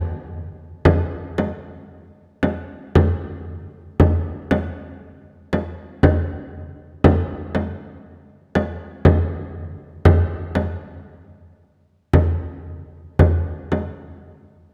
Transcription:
0.85 frame drum
1.38 frame drum
2.43 frame drum
2.95 frame drum
4.00 frame drum
4.51 frame drum
5.53 frame drum
6.03 frame drum
7.04 frame drum
7.55 frame drum
8.55 frame drum
9.05 frame drum
10.05 frame drum
10.55 frame drum
12.13 frame drum
13.19 frame drum
13.72 frame drum

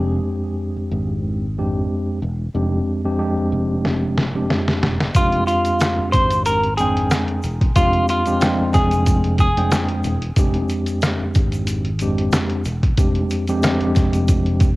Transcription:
Already playing: F1 F2 G#3 C4 D4 G4
0.77 muted fretless electric bass stroke
0.91 G#1
1.58 F2 G#3 C4 D4 G4
2.22 E1
2.54 F1 F2 G#3 C4 D4 G4
3.04 F2 G#3 C4 D4 G4
3.18 F2 G#3 C4 D4 G4
3.37 muted fretless electric bass stroke
3.52 F1
3.85 snare
4.18 snare
4.35 F2 G#3 C4 D4 G4
4.50 snare
4.68 snare
4.83 E1, snare
5.00 snare
5.15 F1 F2 G#3 C4 D4 F4 G4, kick, closed hi-hat, shaker
5.32 closed hi-hat
5.47 F4, closed hi-hat, shaker
5.65 closed hi-hat, shaker
5.80 cross-stick, snare, closed hi-hat, shaker
5.98 muted fretless electric bass stroke
6.12 G#1 C5, kick, closed hi-hat, shaker
6.30 closed hi-hat, shaker
6.46 A#4, closed hi-hat, shaker
6.63 closed hi-hat
6.77 F2 G#3 C4 D4 G#4 G5, closed hi-hat, shaker
6.97 closed hi-hat
7.10 cross-stick, snare, closed hi-hat, shaker
7.28 closed hi-hat
7.43 E1, closed hi-hat, shaker
7.61 kick, closed hi-hat
7.76 F1 F2 G#3 C4 D4 F4 G4, kick, closed hi-hat, shaker
7.93 closed hi-hat
8.08 F4, closed hi-hat, shaker
8.26 F2 G#3 C4 D4 G4, closed hi-hat, shaker
8.40 F2 G#3 C4 D4 G5, cross-stick, snare, closed hi-hat, shaker
8.59 muted fretless electric bass stroke
8.73 F1 G#4, kick, snare, closed hi-hat, shaker
8.91 closed hi-hat, shaker
9.06 kick, closed hi-hat, shaker
9.24 closed hi-hat
9.38 G#4, kick, closed hi-hat, shaker
9.57 F2 G#3 C4 D4 G5, closed hi-hat
9.72 cross-stick, snare, closed hi-hat, shaker
9.89 closed hi-hat
10.04 E1, closed hi-hat, shaker
10.22 closed hi-hat
10.36 F1 F2 G#3 C4 D4 G4, kick, closed hi-hat, shaker
10.54 closed hi-hat
10.69 closed hi-hat, shaker
10.86 closed hi-hat, shaker
11.02 cross-stick, snare, closed hi-hat, shaker
11.20 muted fretless electric bass stroke
11.35 G#1, kick, closed hi-hat, shaker
11.52 closed hi-hat, shaker
11.67 closed hi-hat, shaker
11.85 closed hi-hat
11.99 F2 G#3 C4 D4 G4, closed hi-hat, shaker
12.18 closed hi-hat
12.32 cross-stick, snare, closed hi-hat, shaker
12.50 closed hi-hat
12.65 E1, closed hi-hat, shaker
12.83 kick, closed hi-hat
12.97 F1 F2 G#3 C4 D4 G4, kick, closed hi-hat, shaker
13.15 closed hi-hat
13.30 closed hi-hat, shaker
13.47 F2 G#3 C4 D4 G4, closed hi-hat, shaker
13.62 F2 G#3 C4 D4 G4, cross-stick, snare, closed hi-hat, shaker
13.81 muted fretless electric bass stroke, closed hi-hat
13.95 F1, kick, snare, closed hi-hat, shaker
14.13 closed hi-hat, shaker
14.28 kick, closed hi-hat, shaker
14.46 closed hi-hat
14.60 kick, closed hi-hat, shaker

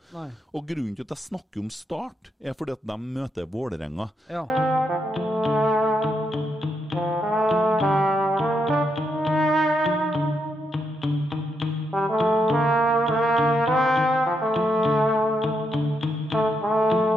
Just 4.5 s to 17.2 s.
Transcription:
Already playing: C4
4.57 D#3
4.89 F3
5.05 A3
5.16 F3
5.45 D3
6.04 D#3
6.34 D3
6.63 D#3
6.92 D#3 F3
7.23 A3
7.51 F3
7.80 D3 G3
8.39 D#3 A#3
8.68 D3 D4
8.98 D#3 D#4
9.27 D#3
9.86 F3
10.15 D3
10.74 D#3
11.03 D3
11.32 D#3
11.62 D#3
11.93 G3
12.09 A3
12.20 F3
12.50 D3 A#3
13.08 D#3 A#3
13.38 D3
13.67 D#3 C4
13.97 D#3
14.26 F3
14.42 A3
14.56 F3
14.85 D3
15.44 D#3
15.74 D3
16.03 D#3
16.32 D#3 A3
16.63 A3
16.92 F3

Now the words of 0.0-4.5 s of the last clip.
Nei. Og grunnen til at jeg snakker om Start, er fordi at de møter Vålerenga, Ja.